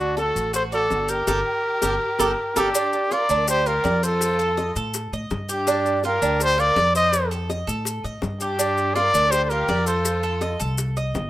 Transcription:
Already playing: D2 D4 F#4
0.16 F#4 A4, high bongo, maracas
0.36 A1, maracas
0.52 F#4 A4 C5, high bongo, maracas
0.71 F#4 A4 D5, high bongo, maracas
0.90 G1, high bongo, low bongo, maracas
1.08 G4 A#4, high bongo, maracas
1.27 G1 G4 A4 A#4, high bongo, maracas
1.82 G1 G4 A4 A#4, high bongo, maracas
2.19 G1 G4 A4 A#4, high bongo, maracas
2.56 G1 D4 G4 A4 A#4, high bongo, maracas
2.74 D4, high bongo, maracas
2.93 high bongo, maracas
3.11 F4 A#4 D5, high bongo, maracas
3.29 D2 D4, maracas
3.48 G4 C5, high bongo, maracas
3.66 F4 G4 A#4, high bongo, maracas
3.84 F2 D5, high bongo, low bongo, maracas
4.02 F4 A4 C5, high bongo, maracas
4.21 high bongo, maracas
4.39 A4, maracas
4.57 D#5, high bongo, maracas
4.76 A2 A4, high bongo, maracas
4.94 high bongo, maracas
5.12 A2 D#5, high bongo, maracas
5.31 G2, high bongo, low bongo, maracas
5.49 D4 G4, high bongo, maracas
5.67 D4, high bongo, maracas
5.85 high bongo, maracas
6.04 F4 G4 A#4, high bongo, maracas
6.22 D2 D4, maracas
6.40 G4 C5, high bongo, maracas
6.58 F4 A#4 D5, high bongo, maracas
6.76 F2 D5, high bongo, low bongo, maracas
6.95 C5 D#5, high bongo, maracas
7.13 high bongo, maracas
7.31 A4, maracas
7.50 D#5, high bongo, maracas
7.67 A2 A4, high bongo, maracas
7.85 high bongo, maracas
8.04 A2 D#5, high bongo, maracas
8.22 G2, high bongo, low bongo, maracas
8.40 D4 G4, high bongo, maracas
8.59 D4, high bongo, maracas
8.78 high bongo, maracas
8.94 F4 A#4 D5, high bongo, maracas
9.14 D2 D4, maracas
9.30 G4 C5, high bongo, maracas
9.42 A4 C5
9.49 F4 G4 A#4, high bongo, maracas
9.68 F2 D5, high bongo, low bongo, maracas
9.86 F4 A4 C5, high bongo, maracas
10.05 high bongo, maracas
10.23 A4, maracas
10.41 D#5, high bongo, maracas
10.60 C2 A4, high bongo, maracas
10.78 high bongo, maracas
10.97 D#5, high bongo, maracas
11.14 G1, high bongo, low bongo, maracas

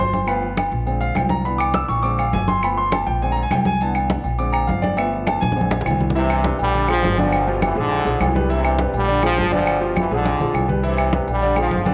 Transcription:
Already playing: G1
0.00 C5 C6
0.13 high conga, low agogo
0.27 F3 A3 B3 B4 F5 G5 B5, high conga, low agogo, claves
0.42 high conga
0.57 high conga, low agogo, claves
0.72 A#1
0.86 D3 G#3 C4, high conga, low agogo
1.01 F5, high conga, low agogo
1.15 C2 G5, high conga, low timbale, low agogo, claves
1.29 A#5, high conga
1.45 D3 E3 B3 B5, high conga, low agogo
1.58 D6, high conga, low agogo, claves
1.74 E6, high conga
1.89 A#1 C#6, high conga, low agogo
2.02 D3 G#3 C4 D6, high conga, low agogo
2.18 F5, high conga, low agogo, claves
2.33 G1 G#5, high conga, low timbale
2.48 C6, high conga, low agogo
2.63 F3 A3 B3 B5, low agogo, claves
2.77 C6, high conga
2.92 A5, high conga, low agogo, claves
3.07 A#1 G5
3.22 D3 G#3 C4 G#5, high conga, low agogo
3.32 A#5
3.36 high conga, low agogo
3.42 G#5
3.51 C2 G5, high conga, low timbale, low agogo, claves
3.65 G#5, high conga
3.80 D3 E3 B3 A5, high conga, low agogo
3.95 high conga, low agogo, claves
4.10 high conga
4.24 A#1, high conga, low agogo
4.38 D3 G#3 C4 D6, high conga, low agogo
4.53 A#5, high conga, low agogo, claves
4.67 G1 F5, high conga
4.82 D5, high conga, low agogo
4.96 F3 A3 B3 E5, high conga, low agogo, claves
5.13 high conga
5.26 A5, high conga, low agogo, claves
5.41 A#1 G#5, high conga
5.52 D3, high conga
5.56 G#3 C4, low agogo
5.61 high conga
5.71 high conga, low agogo
5.81 low conga
5.86 C2, low timbale, low agogo, claves
5.91 low conga
6.00 low conga
6.10 low conga
6.15 E2 G2 C3 E3 E4 E5, high conga, low agogo
6.30 high conga, low agogo, claves
6.44 G3 G4 B4, high conga
6.59 A#1 D3 G3, high conga, low agogo
6.74 D3 D4 D5, high conga, low agogo
6.88 G#2 D3 F3 F4 G#4, high conga, low agogo, claves
7.03 G1, high conga, low timbale
7.18 B2 D3 F3 D4 D5, high conga, low agogo
7.32 high conga, low agogo, claves
7.47 F3 F4 G4, high conga
7.62 E3, high conga, low agogo, claves
7.75 A#1 F2 G#2 D3 F3 F4 G#4
7.91 high conga, low agogo
8.05 A#1 F3 F4 G#4, high conga, low agogo
8.20 C2, high conga, low timbale, low agogo, claves
8.35 G3 G4 B4, high conga
8.49 E2 G2 C3 E3 E4 E5, high conga, low agogo
8.65 high conga, low agogo, claves
8.78 G3 G4 B4, high conga
8.93 A#1 D3 G3, high conga, low agogo
9.07 D3 D4 D5, high conga, low agogo
9.23 G#2 D3 F3 F4 G#4, high conga, low agogo, claves
9.38 G1, high conga, low timbale
9.51 B2 D3 F3 D4 D5, high conga, low agogo
9.66 high conga, low agogo, claves
9.81 F3 F4 G4, high conga
9.96 E3, high conga, low agogo, claves
10.10 A#1 F2 G#2 D3 F3 F4 G#4
10.25 high conga, low agogo
10.40 A#1 F3 F4 G#4, low conga, low agogo
10.54 C2, low agogo, claves
10.68 G3 G4 B4, low conga
10.83 E2 G2 C3 E3 E4 E5, high conga, low agogo
10.98 high conga, low agogo, claves
11.12 G3 G4 B4, high conga
11.27 A#1 D3 G3, high conga, low agogo
11.42 D3 D4 D5, high conga, low agogo
11.56 G#2 D3 F3 F4 G#4, high conga, low agogo, claves
11.71 G1, high conga
11.86 B2 D3 F3 D4 D5, high conga, low agogo

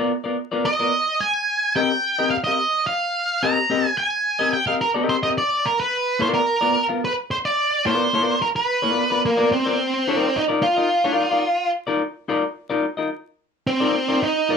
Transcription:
Already playing: F4 A#4 D5
0.00 B3
0.24 B3 F4 A#4 D5
0.52 B3 F4 A#4 D5
0.66 D#5
0.79 B3 F4 A#4 D5
1.20 G#5
1.76 C4 G4 A#4 D#5 G5
2.19 C4 G4 A#4 D#5
2.30 F5
2.44 G4 A#4 D#5 F5
2.48 C4
2.87 F5
3.43 C4 G4 A#4 D#5 A#5
3.70 C4 G4 A#4 D#5
3.88 G#5
3.98 G#5
4.39 C4 G4 A#4 D#5
4.53 G5
4.67 C4 G4 A#4 D#5 F5
4.81 A#4
4.94 C4 G4 A#4 D#5
5.09 C5
5.23 C4 G4 A#4 D#5
5.38 D5
5.66 A#4
5.80 B4
6.19 B3 F4 A#4 C5 D5
6.34 A#4
6.61 B3 F4 A#4 D5
6.89 B3 F4 A#4 F5
7.05 B4
7.31 C5
7.45 D5
7.86 B3 F4 A#4 C5 D5
8.13 B3 F4 A#4 D5
8.42 A#4
8.56 B4
8.82 B3 F4 A#4 D5
9.10 B3 F4 A#4 D5
9.26 A#3
9.37 B3 F4 A#4 D5
9.52 C4
9.66 B3 F4 A#4 D5
10.08 D#4 F4 A#4 D5
10.36 D#4
10.48 D#4 F4 A#4 D5
10.63 F4
10.76 D#4 F4 A#4 D#5
11.04 D#4 F4 A#4 D5
11.31 D#4 F4 A#4 D5
11.87 D#4 F4 A#4 D5
12.28 D#4 F4 A#4 D5
12.70 D#4 F4 A#4 D5
12.97 D#4 F4 A#4 D#5
13.67 C4
13.80 D#4 F4 A#4 D5
14.08 D#4 F4 A#4 D5
14.22 D#4
14.49 D#4 F4 A#4 D5

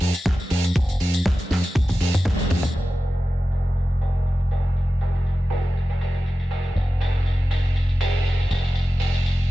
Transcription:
0.00 F2, open hi-hat
0.14 closed hi-hat, tambourine
0.26 F1, kick, snare, closed hi-hat
0.40 tambourine
0.50 F2, open hi-hat
0.64 closed hi-hat, tambourine
0.76 F1, kick, closed hi-hat, tambourine
0.89 closed hi-hat, tambourine
1.00 F2, open hi-hat
1.14 closed hi-hat, tambourine
1.26 F1, kick, snare, closed hi-hat
1.39 closed hi-hat, tambourine
1.51 F2, snare, open hi-hat
1.64 closed hi-hat, tambourine
1.75 F1, kick, closed hi-hat, high tom
1.88 open hi-hat, high tom, tambourine
2.01 F2, open hi-hat
2.14 muted fingered electric bass stroke, closed hi-hat, mid tom, tambourine
2.25 F1, kick, snare, closed hi-hat, mid tom
2.39 closed hi-hat, tambourine
2.50 F2, mid tom, open hi-hat
2.63 closed hi-hat, mid tom, tambourine
2.75 F1, crash
3.00 open hi-hat, tambourine
3.14 tambourine
3.26 tambourine
3.51 open hi-hat, tambourine
3.64 tambourine
3.77 tambourine
3.90 tambourine
4.01 open hi-hat, tambourine
4.15 tambourine
4.26 tambourine
4.40 tambourine
4.51 open hi-hat, tambourine
4.64 tambourine
4.76 tambourine
5.01 open hi-hat, tambourine
5.15 tambourine
5.26 tambourine
5.50 open hi-hat, tambourine
5.64 tambourine
5.77 tambourine
5.89 open hi-hat, tambourine
6.01 open hi-hat, tambourine
6.14 tambourine
6.26 tambourine
6.40 tambourine
6.51 open hi-hat, tambourine
6.64 tambourine
6.75 F1, tambourine
7.01 open hi-hat, tambourine
7.14 tambourine
7.26 tambourine
7.51 open hi-hat, tambourine
7.65 tambourine
7.76 tambourine
7.89 tambourine
8.01 open hi-hat, tambourine
8.15 tambourine
8.26 tambourine
8.40 tambourine
8.51 F1, open hi-hat, tambourine
8.65 tambourine
8.75 tambourine
9.00 open hi-hat, tambourine
9.14 tambourine
9.26 tambourine

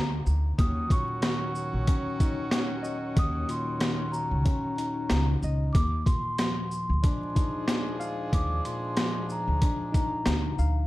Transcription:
Already playing: D2 F3 G#3 D4 G#4
0.26 D2, shaker
0.58 D#2 D#3 F#3 C#4 F#4 D#6, kick, closed hi-hat
0.88 A#2 C#6, kick, closed hi-hat, shaker
1.21 D#3, cross-stick, snare, closed hi-hat
1.55 shaker
1.73 A#1
1.87 C#4, kick, closed hi-hat
2.20 D#4, kick, closed hi-hat, shaker
2.51 cross-stick, snare, closed hi-hat
2.83 D#5, shaker
3.17 D#2 D#6, kick, closed hi-hat
3.49 A#2 C6, closed hi-hat, shaker
3.79 D#3, cross-stick, snare, closed hi-hat
4.12 A#5, shaker
4.31 C#2
4.45 C#4, kick, closed hi-hat
4.76 D#4 A#5, closed hi-hat, shaker
5.10 C#2, cross-stick, snare, closed hi-hat
5.42 C#2 D#5, shaker
5.73 D#2 D6, kick, closed hi-hat
6.06 A#2 C6, kick, closed hi-hat, shaker
6.38 F3, cross-stick, snare, closed hi-hat
6.71 shaker
6.89 D2
7.03 F3 G#3 D4 G#4, kick, closed hi-hat
7.35 D#4, kick, closed hi-hat, shaker
7.68 cross-stick, snare, closed hi-hat
8.00 F5, shaker
8.33 D#2 D6, kick, closed hi-hat
8.64 A#2 C6, closed hi-hat, shaker
8.97 F3, cross-stick, snare, closed hi-hat
9.30 A#5, shaker
9.48 D2
9.62 D4, kick, closed hi-hat
9.92 D#4 A#5, kick, closed hi-hat, shaker
10.26 D2, cross-stick, snare, closed hi-hat
10.59 D2 F5, shaker

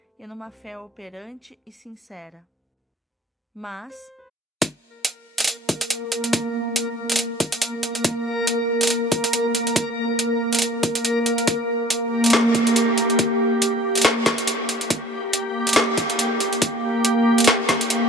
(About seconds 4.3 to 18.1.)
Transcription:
4.62 A#3 A#4, kick, closed hi-hat
5.05 closed hi-hat
5.38 closed hi-hat
5.40 closed hi-hat
5.44 closed hi-hat
5.47 closed hi-hat
5.69 kick, closed hi-hat
5.81 closed hi-hat
5.90 closed hi-hat
6.12 closed hi-hat
6.24 closed hi-hat
6.33 kick, closed hi-hat
6.76 closed hi-hat
7.10 closed hi-hat
7.12 closed hi-hat
7.16 closed hi-hat
7.19 closed hi-hat
7.40 kick, closed hi-hat
7.52 closed hi-hat
7.62 closed hi-hat
7.83 closed hi-hat
7.95 closed hi-hat
8.04 kick, closed hi-hat
8.47 closed hi-hat
8.81 closed hi-hat
8.83 closed hi-hat
8.87 closed hi-hat
8.90 closed hi-hat
9.12 kick, closed hi-hat
9.24 closed hi-hat
9.33 closed hi-hat
9.55 closed hi-hat
9.67 closed hi-hat
9.76 kick, closed hi-hat
10.19 closed hi-hat
10.53 closed hi-hat
10.55 closed hi-hat
10.59 closed hi-hat
10.62 closed hi-hat
10.83 kick, closed hi-hat
10.95 closed hi-hat
11.05 closed hi-hat
11.26 closed hi-hat
11.38 closed hi-hat
11.47 G4, kick, closed hi-hat
11.90 closed hi-hat
12.24 closed hi-hat
12.26 closed hi-hat
12.30 snare, closed hi-hat
12.55 kick, closed hi-hat
12.67 closed hi-hat
12.76 closed hi-hat
12.98 closed hi-hat
13.10 closed hi-hat
13.19 kick, closed hi-hat
13.62 closed hi-hat
13.95 closed hi-hat
13.97 closed hi-hat
14.02 snare, closed hi-hat
14.26 kick, snare, closed hi-hat
14.38 closed hi-hat
14.47 closed hi-hat
14.69 closed hi-hat
14.81 closed hi-hat
14.90 kick, closed hi-hat
15.33 closed hi-hat
15.67 closed hi-hat
15.69 closed hi-hat
15.73 snare, closed hi-hat
15.98 kick, closed hi-hat
16.10 closed hi-hat
16.19 closed hi-hat
16.40 closed hi-hat
16.53 closed hi-hat
16.62 kick, closed hi-hat
17.05 closed hi-hat
17.38 closed hi-hat
17.40 closed hi-hat
17.44 snare, closed hi-hat
17.69 kick, snare, closed hi-hat
17.81 closed hi-hat
17.90 closed hi-hat

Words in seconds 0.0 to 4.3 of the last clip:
e numa fé operante e sincera. Mas